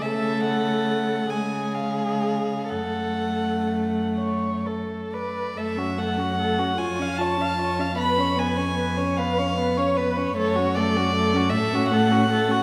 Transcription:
<<
  \new Staff \with { instrumentName = "Violin" } { \time 6/8 \key fis \minor \tempo 4. = 50 e''8 fis''4 gis''8 eis''4 | fis''4. r4 d''8 | e''8 fis''4 gis''8 a''4 | b''8 gis''4 eis''8. cis''16 b'8 |
cis''8 d''4 e''8 fis''4 | }
  \new Staff \with { instrumentName = "Violin" } { \time 6/8 \key fis \minor a'4. gis'4. | a'4. cis''8 a'8 b'8 | a'16 fis'16 a'16 fis'16 a'16 fis'16 cis''16 eis''16 cis''16 eis''16 cis''16 eis''16 | b'16 cis''16 b'16 cis''16 b'16 cis''16 b'16 cis''16 b'16 cis''16 b'16 cis''16 |
a'16 fis'16 a'16 fis'16 a'16 fis'16 a'16 fis'16 a'16 fis'16 a'16 fis'16 | }
  \new Staff \with { instrumentName = "Viola" } { \time 6/8 \key fis \minor a4. gis4. | a2~ a8. r16 | a16 cis'16 a16 cis'16 a16 cis'16 eis'16 cis'16 eis'16 cis'16 eis'16 cis'16 | b16 cis'16 b16 cis'16 b16 cis'16 b16 cis'16 b16 cis'16 b16 cis'16 |
a16 cis'16 a16 cis'16 a16 cis'16 a16 cis'16 a16 cis'16 a16 cis'16 | }
  \new Staff \with { instrumentName = "Cello" } { \clef bass \time 6/8 \key fis \minor cis4. cis4. | fis,2~ fis,8. r16 | fis,4. eis,4.~ | eis,2. |
fis,4. a,4. | }
>>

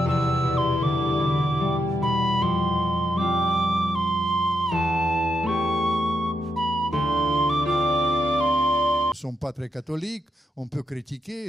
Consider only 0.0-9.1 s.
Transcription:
<<
  \new Staff \with { instrumentName = "Tin whistle" } { \time 3/4 \key f \lydian \tempo 4 = 79 \tuplet 3/2 { e'''4 c'''8 } d'''4. b''8 | c'''4 d'''4 c'''4 | a''4 cis'''4~ cis'''16 r16 b''8 | c'''8. d'''16 d'''4 c'''4 | }
  \new Staff \with { instrumentName = "String section" } { \time 3/4 \key f \lydian <g e' d''>2. | r2. | r2. | <c' f' d''>2. | }
  \new Staff \with { instrumentName = "Harp" } { \clef bass \time 3/4 \key f \lydian e,8 b,8 d8 b,8 g8 b,8 | f,4 <g c' f'>2 | e,4 <a cis' g'>2 | d,4 <c' d' f'>2 | }
>>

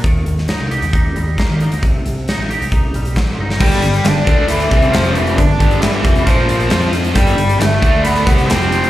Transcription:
<<
  \new Staff \with { instrumentName = "Clean electric guitar" } { \time 4/4 \key c \lydian \tempo 4 = 135 ees4 ees'8 g'8 ees'8 g8 bes8 ees'8 | c4 ees'8 g'8 ees'8 g8 c'8 ees'8 | r1 | r1 |
r1 | }
  \new Staff \with { instrumentName = "Lead electric guitar" } { \time 4/4 \key c \lydian r1 | r1 | <g g'>4 <d' d''>4 <e e'>4 <f f'>8 <e e'>8 | <d' d''>4 <e e'>4 <f f'>4. r8 |
<g g'>4 <a a'>4 <b b'>8 <b b'>8 <c' c''>4 | }
  \new Staff \with { instrumentName = "Overdriven electric guitar" } { \clef bass \time 4/4 \key c \lydian r1 | r1 | <g, d g>8 <g, d>8 <g, d>8 <d a d'>4 <c g c'>8 <f, c f>4 | <g, d>8 <g, d g>4 <f, c f>8 <bes, f bes>4 <f c' f'>4 |
<g, d g>8 <g, d>8 <g, d>8 <d a d'>4 <c g c'>8 <f, c f>4 | }
  \new Staff \with { instrumentName = "Picked electric bass" } { \clef bass \time 4/4 \key c \lydian ees,8 ees,8 r16 c,8 ees,8. ees,8 r16 ees8 d,16 | c,8 c,8 r16 a,,8 c,8. b,,8 a,,8 g,,8 | g,,8 g,,8 g,,8 d,4 c,8 f,,4 | g,,8 g,,4 f,,8 bes,,4 f,4 |
g,,8 g,,8 g,,8 d,4 c,8 f,,4 | }
  \new DrumStaff \with { instrumentName = "Drums" } \drummode { \time 4/4 <hh bd>8 hh16 sn16 <hh sn>8 hh16 hh16 <hh bd>8 hh8 <hh bd sn>8 hh16 hh16 | <hh bd>8 hh8 <hh sn>8 hh16 hh16 <hh bd>8 hh16 hh16 <hh bd sn>8 tommh16 sn16 | <cymc bd>16 hh16 hh16 hh16 <hh sn>8 <hh bd>8 hh16 hh16 <hh bd>16 hh16 <hh sn>16 hh16 hh16 hh16 | <hh bd>8 <hh bd>16 hh16 <hh sn>8 <hh bd>16 hh16 <hh bd>8 hh16 hh16 <hh sn>16 hh16 <hh sn>16 hh16 |
<hh bd>16 hh16 hh16 hh16 <hh sn>8 <hh bd>8 hh16 hh16 <hh bd>16 hh16 <hh sn>16 hh16 hh16 hh16 | }
>>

